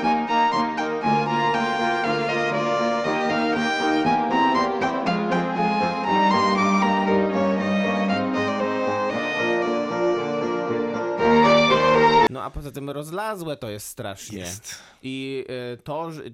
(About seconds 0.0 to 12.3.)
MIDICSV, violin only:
0, 0, Header, 1, 2, 480
1, 0, Start_track
1, 0, Key_signature, -3, "major"
1, 0, Tempo, 503356
1, 988, Time_signature, 4, 2, 24, 8
1, 7713, Tempo, 513699
1, 11619, End_track
2, 0, Start_track
2, 0, Title_t, "Violin"
2, 0, Program_c, 0, 40
2, 33, Note_on_c, 0, 80, 74
2, 109, Note_off_c, 0, 80, 0
2, 270, Note_on_c, 0, 82, 70
2, 493, Note_off_c, 0, 82, 0
2, 498, Note_on_c, 0, 84, 67
2, 575, Note_off_c, 0, 84, 0
2, 739, Note_on_c, 0, 79, 71
2, 816, Note_off_c, 0, 79, 0
2, 976, Note_on_c, 0, 80, 66
2, 1216, Note_off_c, 0, 80, 0
2, 1223, Note_on_c, 0, 82, 76
2, 1466, Note_on_c, 0, 79, 73
2, 1481, Note_off_c, 0, 82, 0
2, 1939, Note_on_c, 0, 77, 67
2, 1953, Note_off_c, 0, 79, 0
2, 2183, Note_on_c, 0, 75, 75
2, 2197, Note_off_c, 0, 77, 0
2, 2418, Note_off_c, 0, 75, 0
2, 2424, Note_on_c, 0, 74, 77
2, 2902, Note_on_c, 0, 75, 71
2, 2916, Note_off_c, 0, 74, 0
2, 3144, Note_on_c, 0, 77, 76
2, 3158, Note_off_c, 0, 75, 0
2, 3378, Note_off_c, 0, 77, 0
2, 3384, Note_on_c, 0, 79, 83
2, 3855, Note_off_c, 0, 79, 0
2, 3865, Note_on_c, 0, 80, 74
2, 3941, Note_off_c, 0, 80, 0
2, 4114, Note_on_c, 0, 82, 78
2, 4333, Note_off_c, 0, 82, 0
2, 4338, Note_on_c, 0, 84, 79
2, 4415, Note_off_c, 0, 84, 0
2, 4591, Note_on_c, 0, 79, 71
2, 4667, Note_off_c, 0, 79, 0
2, 4827, Note_on_c, 0, 77, 73
2, 4903, Note_off_c, 0, 77, 0
2, 5069, Note_on_c, 0, 79, 66
2, 5146, Note_off_c, 0, 79, 0
2, 5305, Note_on_c, 0, 80, 74
2, 5775, Note_off_c, 0, 80, 0
2, 5781, Note_on_c, 0, 82, 76
2, 6013, Note_on_c, 0, 84, 81
2, 6027, Note_off_c, 0, 82, 0
2, 6263, Note_off_c, 0, 84, 0
2, 6268, Note_on_c, 0, 86, 75
2, 6500, Note_on_c, 0, 82, 68
2, 6514, Note_off_c, 0, 86, 0
2, 6735, Note_off_c, 0, 82, 0
2, 6740, Note_on_c, 0, 70, 63
2, 6817, Note_off_c, 0, 70, 0
2, 6993, Note_on_c, 0, 73, 63
2, 7228, Note_off_c, 0, 73, 0
2, 7239, Note_on_c, 0, 75, 65
2, 7709, Note_off_c, 0, 75, 0
2, 7715, Note_on_c, 0, 77, 65
2, 7790, Note_off_c, 0, 77, 0
2, 7949, Note_on_c, 0, 75, 62
2, 8079, Note_on_c, 0, 74, 54
2, 8093, Note_off_c, 0, 75, 0
2, 8190, Note_on_c, 0, 72, 62
2, 8204, Note_off_c, 0, 74, 0
2, 8660, Note_on_c, 0, 75, 72
2, 8674, Note_off_c, 0, 72, 0
2, 9147, Note_on_c, 0, 74, 57
2, 9161, Note_off_c, 0, 75, 0
2, 10362, Note_off_c, 0, 74, 0
2, 10608, Note_on_c, 0, 70, 83
2, 10830, Note_off_c, 0, 70, 0
2, 10847, Note_on_c, 0, 74, 81
2, 10922, Note_off_c, 0, 74, 0
2, 11085, Note_on_c, 0, 72, 74
2, 11320, Note_on_c, 0, 70, 85
2, 11334, Note_off_c, 0, 72, 0
2, 11556, Note_off_c, 0, 70, 0
2, 11564, Note_on_c, 0, 69, 90
2, 11619, Note_off_c, 0, 69, 0
2, 11619, End_track
0, 0, End_of_file